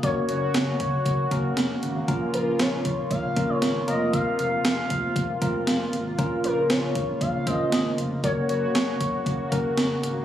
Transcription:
Already playing: A#3
0.03 F#1 C#3 A#3 C#4 F#4 A#4 C#5, kick, closed hi-hat
0.29 F#1 C#5, closed hi-hat
0.54 F#1, snare, closed hi-hat
0.80 F#1, kick, closed hi-hat
1.06 F#1, kick, closed hi-hat
1.31 F#1 A#3 C#4 F#4 A#4, kick, closed hi-hat
1.57 F1, snare, closed hi-hat
1.83 G#1, closed hi-hat
2.08 A#1 A#3 C#4 F4 A#4, kick, closed hi-hat
2.34 A#1 A#4, closed hi-hat
2.59 A#1 C#5, snare, closed hi-hat
2.85 A#1, kick, closed hi-hat
3.11 A#1 F5, kick, closed hi-hat
3.37 A#1 A#3 C#4 F4 A#4, kick, closed hi-hat
3.49 C#5
3.62 G#1, snare, closed hi-hat
3.88 F1 C3 A#3 C4 F4 A#4 D#5, closed hi-hat
4.13 F5, kick, closed hi-hat
4.39 F1 F5, closed hi-hat
4.65 F1, snare, closed hi-hat
4.90 F1, kick, closed hi-hat
5.16 F1, kick, closed hi-hat
5.42 F1 A#3 C4 F4 A#4, kick, closed hi-hat
5.67 F1, snare, closed hi-hat
5.93 G#1, closed hi-hat
6.19 A#1 C#3 A#3 C#4 F4 A#4, kick, closed hi-hat
6.44 A#1 A#4, closed hi-hat
6.70 A#1 C#5, snare, closed hi-hat
6.95 A#1, kick, closed hi-hat
7.21 A#1 F5, kick, closed hi-hat
7.47 A#1 A#3 C#4 F4 C5 D#5, kick, closed hi-hat
7.72 G#1, snare, closed hi-hat
7.98 F1, closed hi-hat
8.24 F#1 C#3 A#3 C#4 F#4 A#4 C#5, kick, closed hi-hat
8.49 F#1 C#5, closed hi-hat
8.75 F#1, snare, closed hi-hat
9.01 F#1, kick, closed hi-hat
9.26 F#1, kick, closed hi-hat
9.52 F#1 A#3 C#4 F#4 A#4, kick, closed hi-hat
9.78 F1, snare, closed hi-hat
10.03 G#1, closed hi-hat

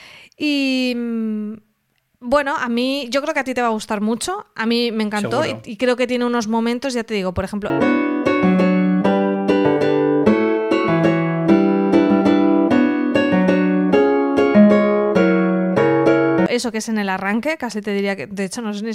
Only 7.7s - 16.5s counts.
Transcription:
7.80 B3 D4 F#4 C#5
8.26 D4 F#4 C#5
8.43 F#3
8.59 D4 F#4 C#5
9.04 G3 D4 G4 B4
9.48 D4 G4 B4
9.65 D3
9.81 D4 G4 B4
10.26 A3 E4 F#4 C#5
10.71 E4 F#4 C#5
10.88 E3
11.03 E4 F#4 C#5
11.48 G3 D4 E4 B4
11.93 D4 E4 B4
12.10 G3
12.25 D4 E4 B4
12.70 B3 D4 F#4 C#5
13.14 D4 F#4 C#5
13.32 F#3
13.48 D4 F#4 C#5
13.92 C#4 F4 G#4 C#5
14.37 F4 G#4 C#5
14.54 G#3
14.70 F4 G#4 C#5
15.15 F#3 E4 A#4 C#5
15.76 C#3 E4 A#4 C#5
16.06 E4 A#4 C#5
16.38 F#3

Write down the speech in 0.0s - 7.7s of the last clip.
Y mm, bueno, a mí, yo creo que a ti te va a gustar mucho. A mí me encantó y, creo que tiene unos momentos, ya te digo, por ejemplo,